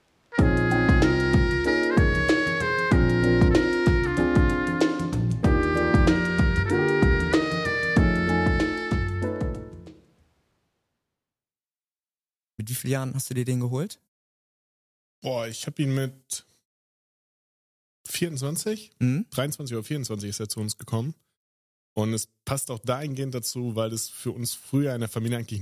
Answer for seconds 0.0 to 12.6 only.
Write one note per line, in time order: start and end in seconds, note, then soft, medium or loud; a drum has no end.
0.34 0.63 C4 medium
0.34 0.44 A#4 medium
0.39 0.82 A#1 medium
0.39 0.63 C#4 medium
0.39 0.63 D#4 medium
0.39 1.02 F4 medium
0.39 0.64 G#4 medium
0.39 1.05 G#4 medium
0.39 kick loud
0.39 closed hi-hat medium
0.39 shaker medium
0.57 closed hi-hat soft
0.57 shaker soft
0.70 1.42 C4 medium
0.70 1.42 C#4 medium
0.70 1.42 D#4 medium
0.70 1.43 G5 medium
0.70 closed hi-hat medium
0.70 high conga soft
0.70 shaker soft
0.89 1.44 C2 medium
0.89 kick medium
0.89 closed hi-hat soft
0.89 high conga soft
0.89 shaker soft
1.02 1.65 F4 medium
1.02 1.66 A#4 medium
1.02 snare loud
1.02 closed hi-hat medium
1.02 shaker medium
1.20 closed hi-hat medium
1.20 shaker soft
1.33 kick medium
1.33 closed hi-hat medium
1.33 low conga medium
1.33 shaker soft
1.51 1.63 C#2 medium
1.51 closed hi-hat soft
1.51 shaker soft
1.64 2.59 A#3 medium
1.64 2.60 C#4 medium
1.64 2.60 D#4 medium
1.64 1.89 F4 medium
1.64 2.60 G#4 medium
1.64 1.93 A#4 loud
1.64 closed hi-hat medium
1.64 shaker medium
1.83 closed hi-hat soft
1.83 shaker soft
1.91 1.97 G#4 medium
1.91 1.99 C5 medium
1.97 2.25 C2 medium
1.97 2.60 A#4 medium
1.97 2.63 C#5 loud
1.97 kick medium
1.97 closed hi-hat medium
1.97 low conga medium
1.97 shaker soft
2.14 closed hi-hat soft
2.14 high conga medium
2.14 shaker soft
2.28 snare loud
2.28 closed hi-hat medium
2.28 shaker medium
2.46 closed hi-hat medium
2.46 high conga medium
2.46 shaker soft
2.60 2.92 G#4 medium
2.60 2.94 C5 medium
2.60 closed hi-hat medium
2.60 low conga medium
2.60 shaker soft
2.77 closed hi-hat soft
2.77 high conga soft
2.77 shaker soft
2.91 3.47 A#1 medium
2.91 3.16 C4 medium
2.91 3.16 D4 medium
2.91 3.47 F4 medium
2.91 3.17 F4 medium
2.91 3.17 G#4 medium
2.91 3.49 A#4 loud
2.91 kick loud
2.91 closed hi-hat medium
2.91 shaker medium
3.09 closed hi-hat soft
3.09 shaker soft
3.22 3.95 C4 medium
3.22 3.95 D4 medium
3.22 3.95 F4 medium
3.22 3.96 A#4 medium
3.22 closed hi-hat medium
3.22 high conga soft
3.22 shaker soft
3.41 kick medium
3.41 closed hi-hat soft
3.41 high conga soft
3.41 shaker soft
3.48 3.54 F4 medium
3.48 3.57 A4 medium
3.55 4.04 F4 medium
3.55 4.08 A#4 medium
3.55 snare loud
3.55 closed hi-hat medium
3.55 shaker medium
3.73 closed hi-hat medium
3.73 shaker soft
3.86 4.14 C2 medium
3.86 kick medium
3.86 snare soft
3.86 closed hi-hat medium
3.86 low conga medium
3.86 shaker soft
4.04 5.12 D4 medium
4.04 5.13 F4 medium
4.04 closed hi-hat soft
4.04 shaker soft
4.17 4.45 D2 medium
4.17 5.12 C4 medium
4.17 5.12 D4 medium
4.17 5.12 F4 medium
4.17 5.13 G#4 medium
4.17 closed hi-hat medium
4.17 shaker medium
4.35 kick medium
4.35 closed hi-hat soft
4.35 shaker soft
4.50 closed hi-hat medium
4.50 low conga medium
4.50 shaker soft
4.67 closed hi-hat soft
4.67 high conga medium
4.67 shaker soft
4.81 snare loud
4.81 closed hi-hat medium
4.81 shaker medium
4.99 closed hi-hat medium
4.99 high conga medium
4.99 shaker soft
5.12 5.28 A#1 medium
5.12 closed hi-hat medium
5.12 low conga medium
5.12 shaker soft
5.30 closed hi-hat soft
5.30 high conga soft
5.30 shaker soft
5.43 5.88 D#2 loud
5.43 5.68 A#3 medium
5.43 5.69 D4 medium
5.43 6.03 D#4 medium
5.43 5.69 F4 medium
5.43 6.10 G4 medium
5.43 5.69 G4 medium
5.43 kick loud
5.43 closed hi-hat medium
5.43 shaker medium
5.62 closed hi-hat soft
5.62 shaker soft
5.74 6.47 A#3 medium
5.74 6.48 F4 medium
5.74 5.83 G#4 medium
5.74 6.47 D5 medium
5.74 closed hi-hat medium
5.74 high conga soft
5.74 shaker soft
5.83 6.51 A#4 medium
5.94 6.49 F2 medium
5.94 kick medium
5.94 closed hi-hat medium
5.94 high conga soft
5.94 shaker soft
6.07 6.64 G4 medium
6.07 6.65 A#4 medium
6.07 snare loud
6.07 closed hi-hat medium
6.07 shaker medium
6.25 closed hi-hat medium
6.25 shaker soft
6.38 kick medium
6.38 closed hi-hat medium
6.38 low conga medium
6.38 shaker soft
6.56 6.68 G2 medium
6.56 closed hi-hat soft
6.56 shaker soft
6.64 6.70 F4 medium
6.64 6.72 A4 medium
6.69 7.65 D3 medium
6.69 7.64 A#3 medium
6.69 7.65 F4 medium
6.69 6.78 F#4 medium
6.69 7.33 G4 medium
6.69 7.35 A#4 medium
6.69 closed hi-hat medium
6.69 shaker medium
6.78 7.69 G4 medium
6.88 closed hi-hat soft
6.88 shaker soft
7.02 7.30 D#2 medium
7.02 kick medium
7.02 closed hi-hat medium
7.02 low conga medium
7.02 shaker soft
7.20 closed hi-hat soft
7.20 high conga medium
7.20 shaker soft
7.32 7.64 A#4 medium
7.32 7.67 D#5 loud
7.32 snare loud
7.32 closed hi-hat medium
7.32 shaker medium
7.52 closed hi-hat medium
7.52 high conga medium
7.52 shaker soft
7.65 7.96 A#4 medium
7.65 7.99 D5 loud
7.65 closed hi-hat medium
7.65 low conga medium
7.65 shaker soft
7.83 closed hi-hat soft
7.83 high conga soft
7.83 shaker soft
7.96 8.52 F2 loud
7.96 8.21 A3 medium
7.96 8.21 C#4 medium
7.96 8.22 D#4 medium
7.96 9.86 F4 medium
7.96 8.22 G#4 medium
7.96 9.87 A4 medium
7.96 kick loud
7.96 closed hi-hat medium
7.96 shaker medium
8.15 closed hi-hat soft
8.15 shaker soft
8.27 9.00 A3 medium
8.27 9.00 C#4 medium
8.27 9.00 D#4 medium
8.27 9.01 G#5 medium
8.27 closed hi-hat medium
8.27 high conga soft
8.27 shaker soft
8.46 kick medium
8.46 closed hi-hat medium
8.46 high conga soft
8.46 shaker soft
8.60 snare loud
8.60 closed hi-hat medium
8.60 shaker medium
8.77 closed hi-hat medium
8.77 shaker soft
8.91 9.19 F#2 medium
8.91 kick medium
8.91 snare soft
8.91 closed hi-hat medium
8.91 low conga medium
8.91 shaker soft
9.08 closed hi-hat soft
9.08 shaker soft
9.22 10.17 A3 medium
9.22 10.17 C#4 medium
9.22 10.17 D#4 medium
9.22 10.18 B4 medium
9.22 closed hi-hat medium
9.22 shaker medium
9.41 kick medium
9.41 closed hi-hat soft
9.41 shaker soft
9.54 9.70 G#2 medium
9.54 closed hi-hat medium
9.54 low conga medium
9.54 shaker medium
9.72 9.84 F2 medium
9.72 closed hi-hat soft
9.72 high conga medium
9.72 shaker soft
9.86 10.02 C#2 medium
9.86 snare loud
9.86 closed hi-hat medium
10.04 closed hi-hat medium
10.04 high conga medium
10.04 shaker soft
10.18 10.34 D#2 medium
10.18 closed hi-hat medium
10.18 low conga medium
10.18 shaker soft
10.35 10.47 E2 medium
10.35 closed hi-hat soft
10.35 high conga soft
10.35 shaker soft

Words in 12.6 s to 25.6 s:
Mit wie vielen Jahren hast du dir den geholt? Boah, ich habe ihn mit 24, Mhm. 23 oder 24 ist er zu uns gekommen. Und es passt auch dahingehend dazu, weil es für uns früher in der Familie eigentlich